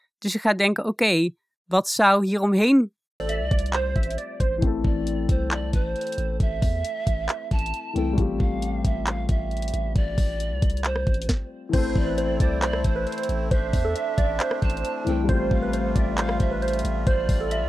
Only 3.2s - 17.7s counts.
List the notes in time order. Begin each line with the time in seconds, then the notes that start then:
Already playing: A1 G3 A3 C4 F4 G4 D5
3.29 E5, closed hi-hat
3.40 C2
3.51 C2 D5, kick, closed hi-hat
3.59 closed hi-hat
3.66 closed hi-hat
3.73 C5, clap, closed hi-hat
3.96 A1 E5, kick, closed hi-hat
4.03 closed hi-hat
4.11 closed hi-hat
4.18 D5, closed hi-hat
4.40 A1 C5, kick, closed hi-hat
4.58 E3 A3
4.62 A1 C4 E4, kick, closed hi-hat
4.67 A4
4.84 A1 D5, kick
5.07 closed hi-hat
5.29 C2 C5, kick, closed hi-hat
5.51 B1 D5, clap, closed hi-hat
5.62 C2
5.73 A1 C5, kick, closed hi-hat
5.96 closed hi-hat
6.01 closed hi-hat
6.07 closed hi-hat
6.12 closed hi-hat
6.18 A1, closed hi-hat
6.40 A1 E5, kick, closed hi-hat
6.62 E2, kick, open hi-hat
6.85 closed hi-hat
7.07 A1, kick, closed hi-hat
7.29 clap, closed hi-hat
7.51 A1 A5, kick, closed hi-hat
7.59 closed hi-hat
7.66 closed hi-hat
7.74 closed hi-hat
7.93 C2 E3 A3 C4 E4 G5, closed hi-hat
7.98 A4
8.13 G3 A3
8.17 A1 C4 F4, kick, closed hi-hat
8.22 G4
8.40 A1 F5, kick
8.62 closed hi-hat
8.84 A1 E5, kick, closed hi-hat
9.07 F5, clap, closed hi-hat
9.29 A1 E5, kick, closed hi-hat
9.51 closed hi-hat
9.57 closed hi-hat
9.62 closed hi-hat
9.68 closed hi-hat
9.73 A1, closed hi-hat
9.96 A1 D5, kick, closed hi-hat
10.18 A1, kick, open hi-hat
10.40 closed hi-hat
10.51 C2
10.62 C2, kick, closed hi-hat
10.70 closed hi-hat
10.77 closed hi-hat
10.85 C5, clap, closed hi-hat
10.96 cross-stick
11.07 A1, kick, closed hi-hat
11.14 closed hi-hat
11.22 closed hi-hat
11.29 kick, snare
11.69 E3 A3
11.73 A1 A3 C4 E4 C5, kick, closed hi-hat, crash
11.78 A4
11.96 A1 D5, kick
12.07 B4
12.18 C5, closed hi-hat
12.40 C2 C5 D5, kick, closed hi-hat
12.62 B1 C5 D5, clap, closed hi-hat
12.73 C2, cross-stick
12.84 A1 C5, kick, closed hi-hat
12.96 B4
13.07 C5, closed hi-hat
13.12 closed hi-hat
13.18 closed hi-hat
13.23 closed hi-hat
13.29 A1, closed hi-hat
13.51 A1 D4 C5 E5, kick, closed hi-hat
13.73 E2, kick, open hi-hat
13.85 A4
13.96 E5, closed hi-hat
14.18 A1 D5, kick, closed hi-hat
14.40 C5, clap, closed hi-hat
14.51 cross-stick
14.62 A1 A5, kick, closed hi-hat
14.70 C5, closed hi-hat
14.77 closed hi-hat
14.85 closed hi-hat
15.04 C2 E3 A3 C4 E4 G5, closed hi-hat
15.09 A4
15.24 G3 A3
15.28 A1 G3 C4 F4 C5, kick, closed hi-hat
15.33 G4
15.51 A1 F5, kick
15.62 B4
15.73 C5, closed hi-hat
15.96 A1 D5 E5, kick, closed hi-hat
16.18 C5 F5, clap, closed hi-hat
16.29 cross-stick
16.40 A1 E5, kick, closed hi-hat
16.51 B4
16.62 C5, closed hi-hat
16.68 closed hi-hat
16.73 closed hi-hat
16.79 closed hi-hat
16.84 A1, closed hi-hat
17.07 A1 C5 D5, kick, closed hi-hat
17.29 A1, kick, open hi-hat
17.40 A4
17.51 E5, closed hi-hat
17.62 C2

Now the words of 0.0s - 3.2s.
Dus je gaat denken: oké, wat zou hieromheen